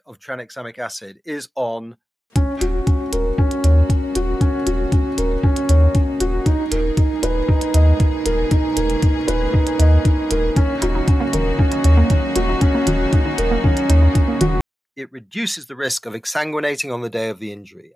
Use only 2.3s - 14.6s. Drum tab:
HH |x-x-x-x--xx-x-x-|x-x-x-x--xx-x-x-|x-x-x-x--xx-x-x-|x-xxx-x--xx-x-x-|
BD |o---o---o---o---|o---o---o---o---|o---o---o---o---|o---o---o---o---|

HH |x-x-x-x--xx-x-x-|x-x-x-x--xx-x-x-|
BD |o---o---o---o---|o---o---o---o---|